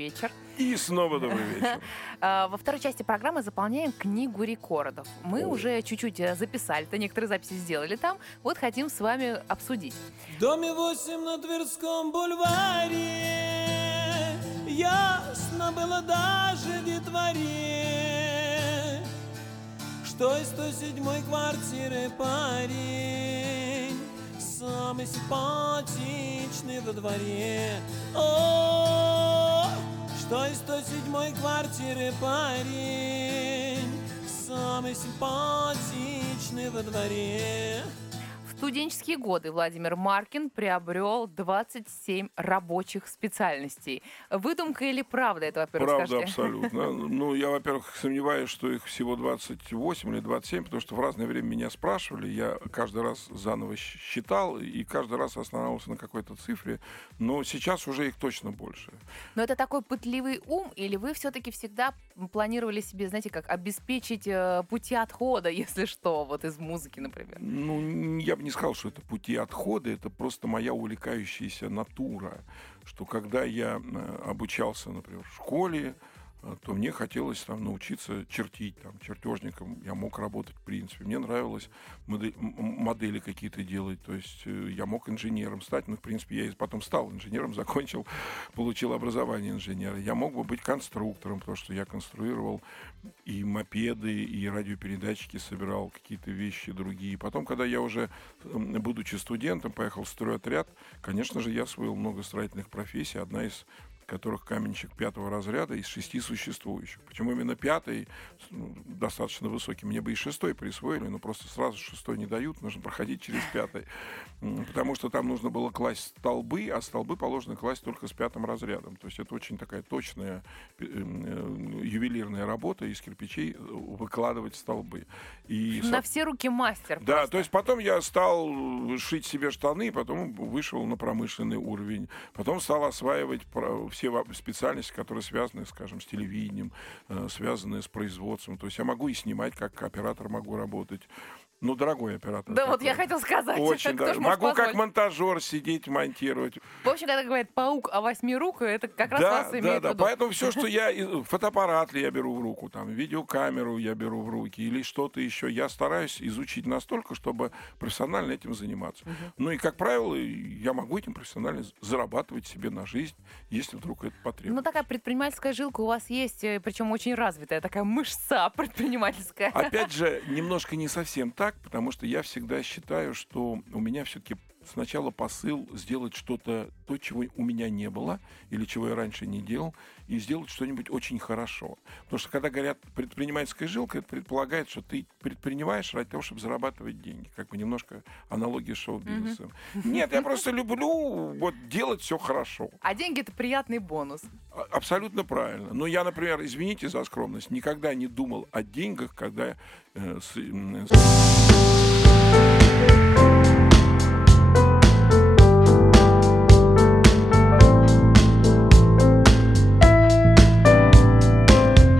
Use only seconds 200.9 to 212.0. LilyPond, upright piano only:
<<
  \new Staff \with { instrumentName = "Upright piano" } { \time 4/4 \key a \minor \tempo 4 = 108 g'4 g'4 g'8 a'8.~ a'32 b'32 a'8 | c''2 r8 b'4 a'8 | g'4 g'4 g'8 a'4 a'16. d''32 | c''2 r8 c''4. |
e''4. d''4 r8 c''4 | }
  \new Staff \with { instrumentName = "Upright piano" } { \time 4/4 \key a \minor << { r4 g4 g8 a4 a8 | c'2 r8 b4 a8 | g4 g4 g8 a4 a8 | c'2 r8 c'4. |
e'4. d'4 r8 c'4 | } \\ { <c g b>8 r2 <c g b>8 r4 | <e g a>4. r2 r8 | r8 <e a b>4. r2 | <e g a>4. <e g a>8 r2 |
r4. <c g b>2 r8 | } >> }
>>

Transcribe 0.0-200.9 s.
вечер. И снова добрый вечер. А, во второй части программы заполняем книгу рекордов. Мы уже чуть-чуть э, записали, то некоторые записи сделали там. Вот хотим с вами обсудить. В доме 8 на Тверском бульваре Ясно было даже детворе Что из 107 квартиры парень самый симпатичный во дворе. О, что из 107 квартиры парень, самый симпатичный во дворе студенческие годы Владимир Маркин приобрел 27 рабочих специальностей. Выдумка или правда это, во-первых, Правда, скажите? абсолютно. Ну, я, во-первых, сомневаюсь, что их всего 28 или 27, потому что в разное время меня спрашивали. Я каждый раз заново считал и каждый раз останавливался на какой-то цифре. Но сейчас уже их точно больше. Но это такой пытливый ум, или вы все-таки всегда планировали себе, знаете, как обеспечить э, пути отхода, если что, вот из музыки, например? Ну, я бы не сказал, что это пути отхода, это просто моя увлекающаяся натура, что когда я э, обучался, например, в школе, то мне хотелось там научиться чертить, там, чертежником я мог работать, в принципе. Мне нравилось модели, модели какие-то делать, то есть э, я мог инженером стать, ну, в принципе, я потом стал инженером, закончил, получил образование инженера. Я мог бы быть конструктором, потому что я конструировал и мопеды, и радиопередатчики, собирал какие-то вещи другие. Потом, когда я уже, будучи студентом, поехал в стройотряд, конечно же, я освоил много строительных профессий. Одна из которых каменщик пятого разряда из шести существующих. Почему именно пятый ну, достаточно высокий? Мне бы и шестой присвоили, но просто сразу шестой не дают, нужно проходить через пятый. Потому что там нужно было класть столбы, а столбы положено класть только с пятым разрядом. То есть это очень такая точная э, ювелирная работа из кирпичей э, выкладывать столбы. И, На все руки мастер. Да, просто. то есть потом я стал шить себе штаны, потом вышел на промышленный уровень, потом стал осваивать все специальности, которые связаны, скажем, с телевидением, э, связанные с производством. То есть я могу и снимать, как оператор могу работать. Ну, дорогой оператор. Да, вот такой. я хотел сказать. Очень дорогой. Могу как позволить? монтажер сидеть, монтировать. В общем, когда говорят паук о восьми рук, это как раз да, вас да, имеет в да. виду. Поэтому все, что я... Фотоаппарат ли я беру в руку, там, видеокамеру я беру в руки или что-то еще, я стараюсь изучить настолько, чтобы профессионально этим заниматься. Ну и, как правило, я могу этим профессионально зарабатывать себе на жизнь, если вдруг это потребуется. Ну, такая предпринимательская жилка у вас есть, причем очень развитая, такая мышца предпринимательская. Опять же, немножко не совсем так, потому что я всегда считаю, что у меня все-таки сначала посыл сделать что-то, то, чего у меня не было, или чего я раньше не делал, и сделать что-нибудь очень хорошо. Потому что когда говорят предпринимательская жилка, это предполагает, что ты предпринимаешь ради того, чтобы зарабатывать деньги. Как бы немножко аналогия с шоу-бизнесом. Нет, я просто люблю вот делать все хорошо. А деньги это приятный бонус. А- Абсолютно правильно. Но я, например, извините за скромность, никогда не думал о деньгах, когда э, с-